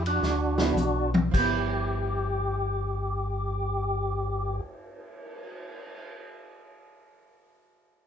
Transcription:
Already playing: F2
0.06 D4 F#4, ride
0.21 D2, snare
0.58 F3 B3 E4, snare
0.75 B1, hi-hat pedal, high tom
1.14 high tom
1.31 G1 F3 G4, kick, crash
1.38 B3
1.43 E4
1.75 cymbal swell

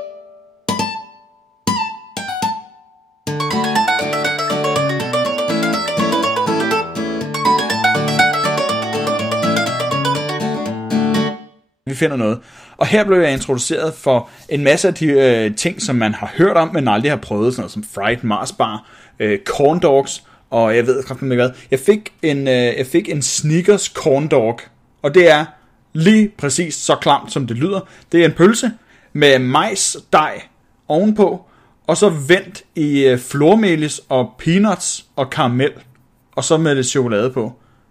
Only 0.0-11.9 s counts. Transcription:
0.69 B5
0.79 A5
1.67 B5
1.78 A5
2.17 G5
2.28 F#5
2.42 A5
3.27 D3
3.40 C#6
3.50 D3 A3 D4 F#4 B5
3.64 G#5
3.75 A2 A5
3.88 F#5
3.99 D3 A3 D4 F#4 D5
4.13 E5
4.24 D3 F#5
4.39 E5
4.50 D3 A3 D4 F#4 D5
4.64 C#5
4.76 C#3 D5
4.89 F#4
5.00 B2 A4
5.13 D5
5.25 A2 C#5
5.38 D5
5.48 E3 A3 C#4 E4 E5
5.63 F5
5.73 E2 E5
5.88 D5
5.97 E3 A3 C#4 E4 C#5
6.11 C#4 E4 B4
6.22 A2 C#5
6.36 B4
6.46 E3 A3 C#4 E4 A4
6.60 C#4 E4 G4
6.71 E2 A4
6.95 E3 A3 C#4 E4
7.21 D3
7.34 C#6
7.45 D3 A3 D4 F#4 B5
7.58 D4 F#4 G#5
7.70 A2 A5
7.84 F#5
7.95 D3 A3 D4 F#4 D5
8.08 E5
8.19 D3 F#5
8.33 E5
8.44 D3 A3 D4 F#4 D5
8.57 D4 F#4 C#5
8.69 A2 D5
8.82 F#4
8.93 D3 A3 D4 F#4 A4
9.07 D4 F#4 D5
9.19 A2 C#5
9.31 D5
9.42 E3 A3 C#4 E4 E5
9.56 C#4 E4 F5
9.66 B2 E5
9.80 D5
9.91 C#3 C#5
10.05 B4
10.15 D3 D5
10.29 F#4
10.40 D3 A3 D4 F#4
10.54 D4 F#4
10.66 A2
10.90 D3 A3 D4 F#4
11.14 D3 A3 D4 F#4

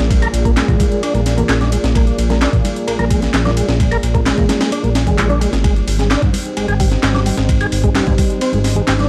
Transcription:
Already playing: A#3 F4 G#4 D5, downlifter
0.00 A#1
0.11 kick, closed hi-hat, ride, high conga
0.22 A#4, closed hi-hat, ride
0.33 A#1, closed hi-hat, ride
0.45 A#3, kick, closed hi-hat, high conga
0.57 G#3, snare, clap, closed hi-hat, ride
0.68 A#2, kick, closed hi-hat, low conga
0.80 kick, closed hi-hat, ride, high conga
0.92 closed hi-hat
1.03 D4, closed hi-hat, ride
1.14 A#1 A#3, closed hi-hat, high conga
1.26 snare, closed hi-hat, ride
1.37 A#3, closed hi-hat, low conga
1.49 A#1 G#4, snare, clap, closed hi-hat, ride
1.61 D4, snare, closed hi-hat, high conga
1.72 G#3, closed hi-hat, ride
1.84 A#1, snare, closed hi-hat
1.95 A#3, kick, closed hi-hat, ride, high conga
2.07 closed hi-hat
2.18 A#1, closed hi-hat, ride
2.30 A#3, snare, closed hi-hat, high conga
2.41 D4, snare, clap, closed hi-hat, ride
2.53 A#2, kick, closed hi-hat, low conga
2.64 closed hi-hat, ride, high conga
2.76 closed hi-hat
2.87 A#1 A#3, closed hi-hat, ride
2.99 A#1 A#4, closed hi-hat, high conga
3.10 G#3, kick, closed hi-hat, ride
3.22 snare, closed hi-hat
3.34 A#1, snare, clap, closed hi-hat, ride
3.45 D4, snare, closed hi-hat, high conga
3.57 G#3, closed hi-hat, ride
3.69 A#1, snare, closed hi-hat
3.80 kick, closed hi-hat, ride, high conga
3.91 A#4, closed hi-hat, ride
4.03 A#1, closed hi-hat, ride
4.14 A#3, kick, closed hi-hat, high conga
4.26 G#3, snare, clap, closed hi-hat, ride
4.38 A#2, kick, closed hi-hat, low conga
4.49 snare, closed hi-hat, ride, high conga
4.61 snare, closed hi-hat, ride
4.72 D4, closed hi-hat, ride
4.83 A#1 A#3, closed hi-hat, high conga
4.95 snare, closed hi-hat, ride
5.07 G#3, kick, closed hi-hat, low conga
5.18 A#1 G#3, clap, closed hi-hat, ride
5.29 D4, closed hi-hat, high conga
5.41 G#3, closed hi-hat, ride
5.53 G#1, snare, closed hi-hat
5.64 G#3 C4 D#4 G4 C5, kick, closed hi-hat, ride, high conga
5.76 closed hi-hat
5.87 G#1, open hi-hat, ride
5.98 G#3, snare, closed hi-hat, high conga
6.11 D4, snare, clap, closed hi-hat, ride
6.22 G#2, kick, closed hi-hat, low conga
6.33 open hi-hat, ride, high conga
6.45 closed hi-hat
6.57 G#1 G#3, closed hi-hat, ride
6.68 G#1 G#4, closed hi-hat, high conga
6.80 G3, kick, open hi-hat, ride
6.92 snare, closed hi-hat
7.03 G#1, snare, clap, closed hi-hat, ride
7.14 D4, snare, closed hi-hat, high conga
7.26 G3, open hi-hat, ride
7.38 G#1, snare
7.49 kick, closed hi-hat, ride, high conga
7.61 G#4, closed hi-hat, ride
7.72 G#1, open hi-hat, ride
7.83 G#3, kick, closed hi-hat, high conga
7.95 G3, snare, clap, closed hi-hat, ride
8.06 G#2, kick, closed hi-hat, low conga
8.18 kick, open hi-hat, ride, high conga
8.30 closed hi-hat
8.41 C4, closed hi-hat, ride
8.52 G#1 G#3, closed hi-hat, high conga
8.64 snare, open hi-hat, ride
8.75 G#3, closed hi-hat, low conga
8.87 G#1 G4, snare, clap, closed hi-hat, ride
8.99 D4, snare, closed hi-hat, high conga

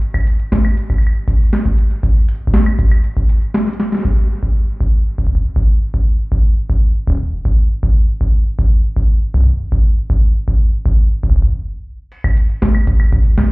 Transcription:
0.02 closed hi-hat
0.14 kick, closed hi-hat, claves
0.17 closed hi-hat
0.21 closed hi-hat
0.24 closed hi-hat
0.27 closed hi-hat
0.40 closed hi-hat
0.52 kick, snare, closed hi-hat
0.65 closed hi-hat, claves
0.77 closed hi-hat
0.90 kick, closed hi-hat, claves
0.98 claves
1.02 closed hi-hat
1.07 claves
1.15 closed hi-hat
1.28 kick, closed hi-hat
1.40 closed hi-hat
1.43 closed hi-hat
1.47 closed hi-hat
1.50 snare, closed hi-hat
1.53 closed hi-hat
1.59 closed hi-hat
1.62 kick, closed hi-hat
1.65 closed hi-hat
1.78 closed hi-hat
1.91 closed hi-hat
2.03 kick, closed hi-hat
2.16 closed hi-hat
2.29 closed hi-hat
2.35 closed hi-hat
2.47 kick
2.54 snare, closed hi-hat
2.66 closed hi-hat, claves
2.79 kick, closed hi-hat
2.92 closed hi-hat, claves
3.04 closed hi-hat
3.17 kick, closed hi-hat
3.29 closed hi-hat
3.42 closed hi-hat
3.54 snare, closed hi-hat
3.67 snare, closed hi-hat
3.70 closed hi-hat
3.72 closed hi-hat
3.75 closed hi-hat
3.80 snare
3.92 snare, closed hi-hat
3.95 snare
3.97 snare
4.00 snare
4.02 kick, snare
4.43 kick
4.81 kick
5.18 kick
5.27 kick
5.35 kick
5.56 kick
5.94 kick
6.32 kick
6.70 kick
7.07 kick
7.10 kick
7.12 kick
7.15 kick
7.17 kick
7.45 kick
7.83 kick
8.21 kick
8.59 kick
8.96 kick
9.34 kick
9.37 kick
9.41 kick
9.44 kick
9.72 kick
10.10 kick
10.48 kick
10.86 kick
11.23 kick
11.30 kick
11.36 kick
11.42 kick
12.12 closed hi-hat, crash
12.24 kick, closed hi-hat, claves
12.37 closed hi-hat
12.49 closed hi-hat
12.62 kick, snare, closed hi-hat
12.75 closed hi-hat, claves
12.87 kick, closed hi-hat
13.00 closed hi-hat, claves
13.12 kick, closed hi-hat
13.25 closed hi-hat
13.38 kick, snare, closed hi-hat

